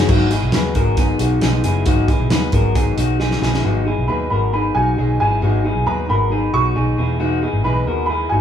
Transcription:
Already playing: F#4 G#4 B4 C#5
0.08 G#1 G#2 D#3 F#3 B3 D#4 F#4 G#4, kick, crash
0.30 F#3 B3 D#4 E4 G#4, closed hi-hat
0.42 B1
0.52 D#2 F#3 B3 D#4 G#4 B4, snare, closed hi-hat
0.75 G#1 F#3 B3 D#4 F#4 G#4 A#4, kick, closed hi-hat
0.97 G#2 D#3 F#3 B3 D#4 G#4, kick, closed hi-hat
1.19 B1 F#3 B3 D#4 F#4 G#4, closed hi-hat
1.41 B1 F#3 B3 D#4 G#4, snare, closed hi-hat
1.64 F#1 F#3 B3 D#4 E4 G#4, closed hi-hat
1.86 G#1 G#2 D#3 F#3 B3 D#4 F#4 G#4, kick, closed hi-hat
2.08 F#3 B3 D#4 E4 G#4, kick, closed hi-hat
2.20 B1
2.30 D#2 F#3 B3 D#4 G#4 B4, snare, closed hi-hat
2.52 G#1 F#3 B3 D#4 F#4 G#4 A#4, kick, closed hi-hat
2.75 G#2 D#3 F#3 B3 D#4 G#4, kick, closed hi-hat
2.97 B1 F#3 B3 D#4 F#4 G#4, closed hi-hat
3.19 F#3 B3 D#4 G#4, snare
3.31 snare
3.41 B1 F#3 B3 D#4 E4 G#4, snare
3.54 snare
3.64 G#1 G#2 D#3 F#3 B3 D#4 F#4 G#4
3.86 F#3 B3 D#4 E4 G#4
3.98 B1
4.08 D#2 G#2 D#3 F#3 B3 D#4 G#4 B4 B5
4.30 G#1 F#3 B3 D#4 F#4 G#4 A#4 B5
4.52 F#3 B3 D#4 G#4 B5
4.75 B1 F#3 B3 D#4 F#4 G#4 G#5
4.98 B1 G#2 D#3 F#3 B3 D#4 G#4
5.19 G#1 F#3 B3 D#4 E4 G#4 G#5
5.41 G#1 G#2 D#3 F#3 B3 D#4 F#4 G#4
5.63 F#3 B3 D#4 E4 G#4
5.76 B1
5.85 D#2 G#2 D#3 F#3 B3 D#4 G#4 B4 A#5
6.08 G#1 F#3 B3 D#4 F#4 G#4 A#4 B5
6.29 F#3 B3 D#4 G#4
6.53 B1 F#3 B3 D#4 F#4 G#4 C#6
6.75 B1 G#2 D#3 F#3 B3 D#4 G#4
6.97 E1 B3 D#4 E4 G#4
7.19 E3 G#3 B3 D#4 F#4 G#4
7.42 B3 D#4 E4 G#4
7.53 G#1
7.64 B1 E3 G#3 B3 D#4 G#4 B4 B5
7.86 D#2 B3 D#4 F#4 G#4 A#4
8.06 G#3 B3 D#4 B5
8.11 E4 G#4
8.29 G#1 B3 D#4 F#4 G#4 G#5

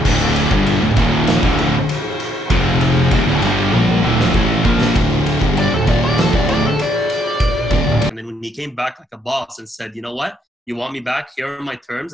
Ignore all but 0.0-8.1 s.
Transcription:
0.05 D1 D2 A2 D3, kick, crash
0.36 ride
0.51 G1 G2 D3 G3, kick
0.66 ride
0.82 D1 D2 A2
0.96 D#1 D#2 A#2 D#3, kick, ride
1.27 snare, ride
1.43 D1 D2 A2 D3, kick
1.59 ride
1.89 ride
2.20 ride
2.50 F1 F2 C3 F3, kick, ride
2.81 ride
3.11 D#1 D#2 A#2, kick, ride
3.26 D1 D2 A2
3.42 G1 G2 D3 G3, ride
3.72 A#1 A#2 F3 A#3, high tom
3.88 high tom
4.02 D1 D2 A2 D3
4.20 snare
4.33 A1 A2 E3 A3, kick
4.64 A#1 A#2 F3 A#3, kick
4.81 snare
4.95 D1 D2 A2 D3, kick, ride
5.26 ride
5.40 G1 G2 D3 G3, kick
5.57 D5, ride
5.71 D1 D2 A2 A4
5.86 D#1 D#2 A#2 D#3 D5, kick, ride
6.05 D5
6.18 A4, snare, ride
6.33 D1 D2 A2 D3 D5, kick
6.49 D5, ride
6.66 A4
6.79 D5, ride
7.10 D5, ride
7.40 kick, ride
7.70 D#1 D#2 A#2, kick, ride
7.86 D1 D2 A2
8.01 D1 D2 A2, ride

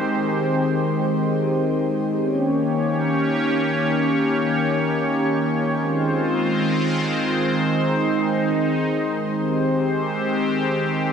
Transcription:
Already playing: D#3 G#3 C4 G4 C5
2.22 A#3 C#4 G4 C#5
5.80 D#3 G#3 C4 F4 C5
7.59 D#4
9.38 D#3 G#3 C4 G4 C5

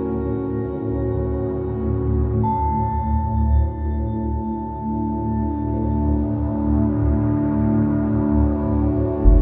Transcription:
Already playing: D2 A2 C#4 F#4 A#4 A5
2.43 D2 A2 A5
2.47 A3
3.28 D4
6.24 F#4
9.24 concert bass drum

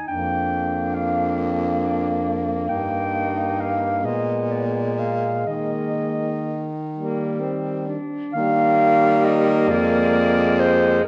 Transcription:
0.08 F2 A#3 D4 G5
0.94 F5
2.69 G2 D#4 G5
3.60 F5
4.04 A#2 G#3 B3 D#5
4.51 D5
4.99 F5
5.47 D#3 A#3 D#5
6.92 G3 A#3
7.40 C4
7.88 D4
8.33 D#3 G3 A#3 F5
9.25 D#5
9.69 F2 G#3 D5
10.60 C5
11.03 G2 D#4 A#4

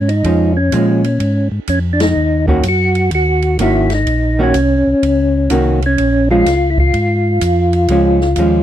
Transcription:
Already playing: G#2
0.08 D#4, ride
0.24 F2 F3 G#3 C#4, kick, ride
0.57 C#4
0.72 A#2 F3 G#3 C#4, kick, hi-hat pedal, ride
1.04 ride
1.20 G#2, kick, ride
1.52 G#2
1.67 F2 C#4, kick, hi-hat pedal, ride
1.93 D4
2.00 D#4, snare, ride
2.16 D#2
2.47 D#3 A#3 C#4 F#4, kick
2.63 F#2, kick, hi-hat pedal, ride
2.69 F#4
2.95 ride
3.11 D#2 F#4, kick, ride
3.42 ride
3.59 G#1 D#3 A#3 C#4 E4 F#4, kick, hi-hat pedal, ride
3.90 snare, ride
3.95 D#4
4.07 A#1, kick, ride
4.39 D#3 A#3 C#4 F#4
4.54 C2, kick, hi-hat pedal, ride
4.87 C2
5.03 C#2, kick, ride
5.50 C2 D#3 A#3 C#4 F#4, kick, hi-hat pedal, ride
5.82 C#4, ride
5.98 A#1, kick, ride
6.31 F3 G#3 C#4 F4
6.46 C#2, kick, snare, hi-hat pedal, ride
6.70 E4
6.78 F4, kick
6.93 G#2, kick, ride
7.41 F2, kick, hi-hat pedal, ride
7.73 ride
7.88 C#2 F3 G#3 C#4, kick, ride
8.21 snare
8.36 D#2 F3 G#3 C#4, kick, hi-hat pedal, ride

